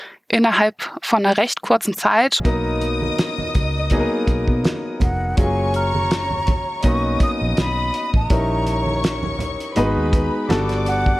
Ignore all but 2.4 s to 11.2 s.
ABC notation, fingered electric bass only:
X:1
M:4/4
L:1/16
Q:"Swing 16ths" 1/4=82
K:Blyd
V:1 name="Fingered electric bass" clef=bass
B,,,4 z2 C,,3 z B,,, B,, z2 E,,,2 | F,,,6- F,,, z B,,,2 z A,,, B,,,2 z =A,,, | A,,,6- A,,, z G,,, D,,2 z =G,,,4 |]